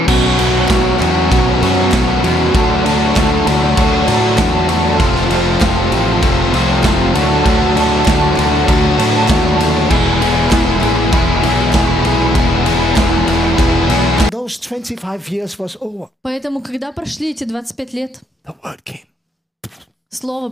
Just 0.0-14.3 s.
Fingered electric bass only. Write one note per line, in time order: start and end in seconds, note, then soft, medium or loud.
0.08 0.66 B1 loud
0.70 0.98 B1 medium
1.01 1.29 E2 medium
1.32 1.60 B1 medium
1.62 1.91 F#2 medium
1.93 2.22 B1 medium
2.24 2.52 E2 medium
2.54 3.12 D2 loud
3.17 3.45 D2 medium
3.47 3.75 D2 medium
3.78 4.06 D2 medium
4.08 4.37 A2 medium
4.39 4.96 E2 medium
5.00 5.57 F1 medium
5.62 5.90 F1 medium
5.92 6.20 A1 medium
6.23 6.51 F1 medium
6.54 6.82 C2 medium
6.84 7.12 F1 medium
7.16 7.43 D2 medium
7.46 8.03 D2 loud
8.07 8.35 D2 medium
8.38 8.66 D2 medium
8.69 8.97 D2 medium
8.99 9.27 A2 medium
9.29 9.86 D#2 medium
9.91 10.48 E1 loud
10.52 10.80 E1 medium
10.84 11.11 A1 medium
11.13 11.41 E1 medium
11.44 11.72 B1 medium
11.74 12.02 E1 medium
12.05 12.33 B1 medium
12.35 12.92 E1 loud
12.97 13.25 E1 medium
13.28 13.56 E1 medium
13.59 13.87 E1 loud
13.89 14.17 B1 medium
14.20 14.29 E1 medium